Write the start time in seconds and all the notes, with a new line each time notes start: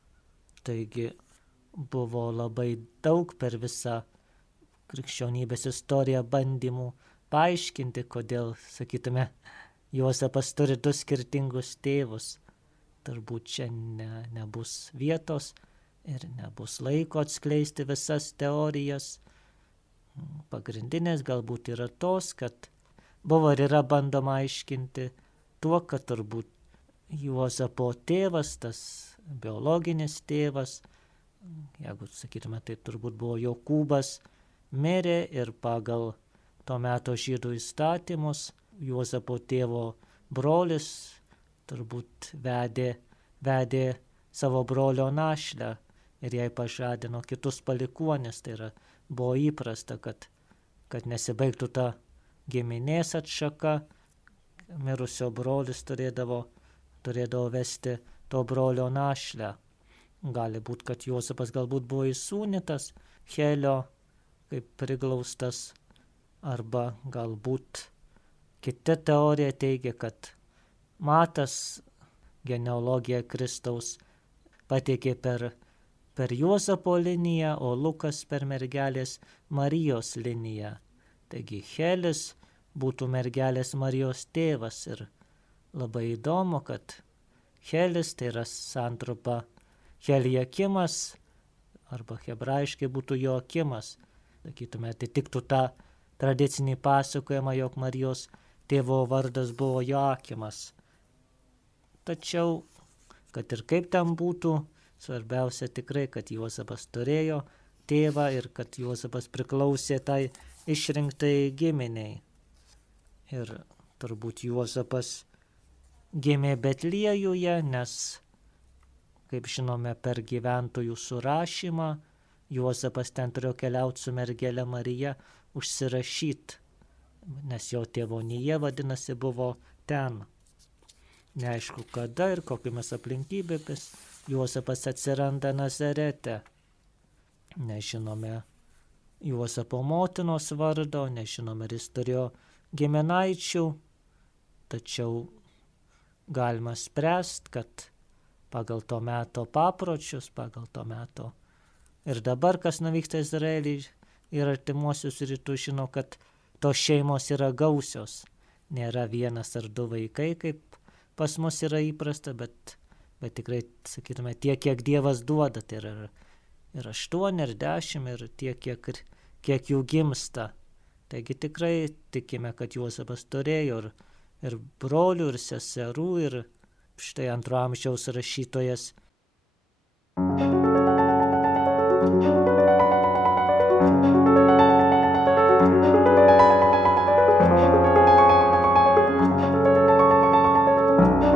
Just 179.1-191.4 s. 180.17 F#2
180.29 C#3
180.40 C#4
180.52 F#4
180.64 A4
180.75 C#5
180.87 F#5
180.98 A5
181.08 F#5
181.20 A5
181.33 F#5
181.44 A5
181.56 F#5
181.67 C#5
181.78 A4
181.90 F#4
182.01 F#2
182.13 F#3
182.25 D4
182.36 F#4
182.47 B4
182.58 D5
182.68 F#5
182.80 B5
182.91 F#5
183.04 B5
183.15 F#5
183.25 B5
183.37 F#5
183.49 D5
183.60 B4
183.70 F#4
183.80 F#2
183.92 C#3
184.03 C#4
184.14 F#4
184.26 A4
184.36 C#5
184.48 F#5
184.59 A5
184.69 F#5
184.79 A5
184.92 F#5
185.03 A5
185.15 F#5
185.27 C#5
185.37 A4
185.49 F#4
185.60 F#2
185.72 F#3
185.83 D4
185.94 G#4
186.06 B4
186.17 D5
186.28 G#5
186.39 B5
186.50 G#5
186.62 B5
186.73 G#5
186.85 B5
186.97 G#5
187.08 D5
187.18 B4
187.28 G#4
187.40 F2
187.51 F3
187.62 C#4
187.74 G#4
187.84 C#5
187.96 G#4
188.07 G#5
188.18 C#6
188.29 G#5
188.41 C#6
188.53 G#5
188.64 C#6
188.76 G#5
188.86 C#5
188.97 G#4
189.07 C#4
189.19 F#2
189.31 C#3
189.43 C#4
189.53 A4
189.65 C#5
189.76 A4
189.88 A5
189.99 C#6
190.11 A5
190.23 C#6
190.33 A5
190.44 C#6
190.55 A5
190.67 C#5
190.77 A4
190.89 C#4
190.98 B1
191.10 F#2
191.22 D4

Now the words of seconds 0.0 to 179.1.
Taigi buvo labai daug per visą krikščionybės istoriją bandymų paaiškinti, kodėl, sakytume, Juozapas turi du skirtingus tėvus. Turbūt čia ne, nebus vietos ir nebus laiko atskleisti visas teorijas. Pagrindinės galbūt yra tos, kad buvo ir yra bandoma aiškinti tuo, kad turbūt Juozapo tėvas, tas biologinis tėvas, jeigu sakytume, tai turbūt buvo Jokūbas, mirė ir pagal to meto žydų įstatymus Juozapo tėvo brolis turbūt vedė, vedė savo brolio našlę ir jai pažadino kitus palikuonis. Tai yra, buvo įprasta, kad, kad nesibaigtų ta giminės atšaka, mirusio brolis turėdavo, turėdavo vesti to brolio našlę. Gali būti, kad Jozapas galbūt buvo įsūnytas Helio kaip priglaustas, arba galbūt kita teorija teigia, kad Matas genealogiją Kristaus pateikė per, per Juozapo liniją, o Lukas per mergelės Marijos liniją. Taigi Helis būtų mergelės Marijos tėvas ir labai įdomu, kad Helis tai yra santrupa Heliakimas arba hebrajiškai būtų Joakimas sakytume, atitiktų tą tradicinį pasakojimą, jog Marijos tėvo vardas buvo Joakimas. Tačiau, kad ir kaip ten būtų, svarbiausia tikrai, kad Juozapas turėjo tėvą ir kad Juozapas priklausė tai išrinktai giminiai. Ir turbūt Juozapas gimė Betliejuje, nes, kaip žinome, per gyventojų surašymą Juozapas ten turėjo keliauti su mergelė Marija užsirašyti, nes jo tėvonyje vadinasi buvo ten. Neaišku kada ir kokiamis aplinkybėmis Juozapas atsiranda Nazarete. Nežinome Juozapo motinos vardo, nežinome, ar jis turėjo giminaičių, tačiau galima spręsti, kad pagal to meto papročius, pagal to meto Ir dabar, kas nuvyksta Izraelį ir artimuosius rytų, žino, kad tos šeimos yra gausios. Nėra vienas ar du vaikai, kaip pas mus yra įprasta, bet, bet tikrai, sakytume, tiek, kiek Dievas duoda, tai yra ir aštuoni, ir dešimt, ir tiek, kiek, kiek jų gimsta. Taigi tikrai tikime, kad Juozapas turėjo ir, ir brolių, ir seserų, ir štai antro amžiaus rašytojas